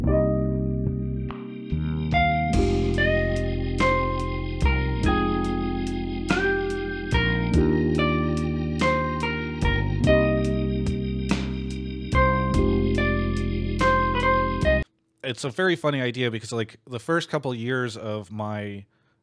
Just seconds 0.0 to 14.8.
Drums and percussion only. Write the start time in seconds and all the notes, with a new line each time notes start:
0.03 kick, closed hi-hat
0.45 closed hi-hat
0.86 kick, closed hi-hat
1.29 finger snap, closed hi-hat
1.70 closed hi-hat
2.11 kick, closed hi-hat
2.53 kick, closed hi-hat, crash
2.94 closed hi-hat
3.36 closed hi-hat
3.78 snare, closed hi-hat
4.20 closed hi-hat
4.61 kick, closed hi-hat
5.03 kick, closed hi-hat
5.44 closed hi-hat
5.87 closed hi-hat
6.29 snare, closed hi-hat
6.70 closed hi-hat
7.11 kick, closed hi-hat
7.54 kick, closed hi-hat
7.95 closed hi-hat
8.37 closed hi-hat
8.79 snare, closed hi-hat
9.20 closed hi-hat
9.62 kick, closed hi-hat
10.04 kick, closed hi-hat
10.45 closed hi-hat
10.87 kick, closed hi-hat
11.29 snare, closed hi-hat
11.71 closed hi-hat
12.12 kick, closed hi-hat
12.54 kick, closed hi-hat
12.95 closed hi-hat
13.37 closed hi-hat
13.79 snare, closed hi-hat
14.20 closed hi-hat
14.61 kick, closed hi-hat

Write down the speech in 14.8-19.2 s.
it's a very funny idea because like the first couple years of my